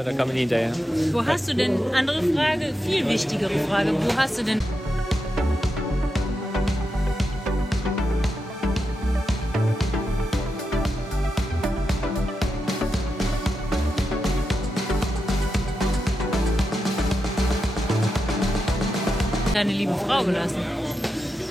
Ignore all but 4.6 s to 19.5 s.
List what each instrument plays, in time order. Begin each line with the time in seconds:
Already playing: synth pluck F#3 C#4 D4 A4, supersaw synth F#4 C#5 C#6
4.60 sub bass A1, synth arpeggio sound D3
4.72 synth arpeggio sound D4
4.85 sub bass D1, synth arpeggio sound D3
4.98 synth arpeggio sound F#4
5.11 synth arpeggio sound D3, kick, snare
5.24 sub bass D1, synth arpeggio sound C#5
5.37 sub bass D2, synth arpeggio sound D3, synth pluck F#3 C#4 D4 A4
5.51 synth arpeggio sound F#3
5.63 sub bass D1, synth arpeggio sound D3, kick, snare
5.76 synth pluck F#3 C#4 D4 A4, synth arpeggio sound C#4
5.90 sub bass F#1, synth arpeggio sound D3
6.03 synth arpeggio sound D4
6.15 sub bass G1, synth pluck G3 D4 F#4 B4, supersaw synth G3 F#5 B5, synth arpeggio sound G3, kick, snare
6.29 synth arpeggio sound B3
6.42 synth arpeggio sound G3
6.54 sub bass G1, synth pluck G3 D4 F#4 B4
6.68 sub bass A1, synth arpeggio sound G3, kick, snare
6.81 synth arpeggio sound G4
6.94 sub bass G1, synth arpeggio sound G3
7.07 synth arpeggio sound B4
7.20 sub bass F#1, synth arpeggio sound G3, kick, snare
7.32 synth arpeggio sound F#5
7.46 sub bass G1, synth arpeggio sound G3, synth pluck G3 D4 F#4 B4
7.59 synth arpeggio sound B3
7.72 sub bass G1, synth arpeggio sound G3, kick, snare
7.85 synth pluck G3 D4 F#4 B4, synth arpeggio sound F#4
7.98 sub bass A1, synth pluck G3 D4 E4 A4, synth arpeggio sound A3, supersaw synth A4 G5 D6
8.11 synth arpeggio sound A4
8.24 synth arpeggio sound A3, kick, snare
8.37 synth arpeggio sound D4
8.50 synth arpeggio sound A3
8.63 sub bass A1, synth pluck G3 D4 E4 A4
8.76 sub bass A1, synth arpeggio sound A3, kick, snare
8.89 synth arpeggio sound A4
9.02 sub bass B1, synth arpeggio sound A3
9.15 synth arpeggio sound D5
9.28 synth arpeggio sound A3, kick, snare
9.41 sub bass A1, synth arpeggio sound G5
9.54 sub bass A2, synth pluck G3 D4 E4 A4, synth arpeggio sound A3
9.68 synth arpeggio sound D4
9.80 sub bass A1, synth arpeggio sound A3, kick, snare
9.93 synth pluck G3 D4 E4 G4, synth arpeggio sound G4
10.06 sub bass D1, synth arpeggio sound A3
10.20 synth arpeggio sound A4
10.33 sub bass E1, synth pluck G3 D4 E4 B4, synth arpeggio sound D4, supersaw synth G4 E5, kick, snare, closed hi-hat
10.46 synth arpeggio sound E4
10.59 synth arpeggio sound D4, closed hi-hat
10.72 sub bass E1, synth pluck G3 D4 E4 D5
10.85 sub bass E1, synth arpeggio sound D4, kick, snare, closed hi-hat
10.98 synth arpeggio sound D5
11.11 sub bass G1, synth arpeggio sound D4, closed hi-hat
11.24 synth arpeggio sound E5
11.37 synth arpeggio sound D4, kick, snare, closed hi-hat
11.50 sub bass E2, synth arpeggio sound G5
11.63 sub bass E1, synth pluck G3 D4 E4 D5, synth arpeggio sound D4, closed hi-hat
11.76 sub bass F#1, synth arpeggio sound E4
11.89 sub bass F#1, synth arpeggio sound D4, kick, snare, closed hi-hat
12.02 synth pluck G3 D4 E4 B4, synth arpeggio sound G4
12.15 sub bass E1, synth arpeggio sound D4, closed hi-hat
12.28 synth arpeggio sound D5
12.41 sub bass D1, synth pluck A3 D4 F#4 C#5, synth arpeggio sound C#4, supersaw synth D4 F#4, kick, snare, closed hi-hat, riser
12.54 synth arpeggio sound D4
12.68 synth arpeggio sound C#4, snare, open hi-hat
12.81 sub bass D1, synth pluck A3 D4 F#4 C#5
12.93 sub bass A1, synth arpeggio sound C#4, kick, snare, clap, closed hi-hat
13.07 synth arpeggio sound C#5
13.20 sub bass D1, synth arpeggio sound C#4, snare, open hi-hat
13.33 synth arpeggio sound D5
13.46 synth arpeggio sound C#4, kick, snare, closed hi-hat
13.59 sub bass D1, synth arpeggio sound F#5
13.72 sub bass D2, synth pluck A3 D4 F#4 C#5, synth arpeggio sound C#4, snare, open hi-hat
13.85 synth arpeggio sound D4
13.98 sub bass D1, synth arpeggio sound C#4, kick, snare, clap, closed hi-hat
14.11 synth pluck A3 D4 F#4 C#5, synth arpeggio sound F#4
14.24 sub bass F#1, synth arpeggio sound C#4, snare, open hi-hat
14.37 synth arpeggio sound C#5
14.50 sub bass G1, synth arpeggio sound G3, synth pluck G3 D4 F#4 B4, supersaw synth G3 B5, kick, snare, closed hi-hat, shaker
14.63 synth arpeggio sound B3, shaker
14.76 synth arpeggio sound G3, snare, open hi-hat, shaker
14.89 sub bass G1, synth pluck G3 D4 F#4 A4, shaker
15.02 sub bass A1, synth arpeggio sound G3, kick, snare, clap, closed hi-hat, shaker
15.16 synth arpeggio sound G4, shaker
15.28 sub bass G1, synth arpeggio sound G3, snare, open hi-hat, shaker
15.42 synth arpeggio sound B4, shaker
15.54 sub bass F#1, synth arpeggio sound G3, kick, snare, closed hi-hat, shaker
15.68 synth arpeggio sound F#5, shaker
15.81 sub bass G1, synth pluck G3 D4 F#4 B4, synth arpeggio sound G3, snare, open hi-hat, shaker
15.93 synth arpeggio sound B3, shaker
16.07 sub bass G1, synth arpeggio sound G3, kick, snare, clap, closed hi-hat, shaker
16.20 synth pluck G3 D4 F#4 B4, synth arpeggio sound F#4, shaker
16.33 sub bass A1, synth pluck G3 D4 E4 A4, synth arpeggio sound G3, supersaw synth A4 G5 D6, snare, open hi-hat, shaker
16.46 synth arpeggio sound G4, shaker
16.59 synth arpeggio sound G3, kick, snare, closed hi-hat, shaker
16.72 synth arpeggio sound A3, snare, shaker
16.85 synth arpeggio sound G3, snare, open hi-hat, shaker
16.98 sub bass A1, synth pluck G3 D4 E4 A4, snare, shaker
17.11 sub bass A1, synth arpeggio sound G3, kick, snare, clap, closed hi-hat, shaker
17.24 synth arpeggio sound G4, snare, shaker
17.37 sub bass B1, synth arpeggio sound G3, snare, open hi-hat, shaker
17.50 synth arpeggio sound A4, snare, shaker
17.63 synth arpeggio sound G3, kick, snare, closed hi-hat, shaker
17.76 sub bass A1, synth arpeggio sound D5, snare, shaker
17.89 sub bass A2, synth arpeggio sound G3, synth pluck G3 D4 E4 A4, snare, open hi-hat, shaker
18.02 synth arpeggio sound A3, snare, shaker
18.15 sub bass A1, synth arpeggio sound G3, kick, snare, clap, closed hi-hat, shaker
18.28 synth pluck G3 D4 E4 A4, synth arpeggio sound D4, snare, shaker
18.42 sub bass D1, synth arpeggio sound G3, snare, open hi-hat, shaker
18.55 synth arpeggio sound G4, snare, shaker
18.68 sub bass E1, synth arpeggio sound E3, synth pluck G3 D4 E4 B4, supersaw synth G4 E5, kick, snare, closed hi-hat, shaker
18.81 synth arpeggio sound G3, snare, shaker
18.94 synth arpeggio sound E3, snare, open hi-hat, shaker
19.07 sub bass E1, synth pluck G3 D4 E4 B4, snare, shaker
19.20 sub bass E1, synth arpeggio sound E3, kick, snare, clap, closed hi-hat, shaker
19.33 synth arpeggio sound E4, snare, shaker
19.46 sub bass G1, synth arpeggio sound E3, snare, open hi-hat, shaker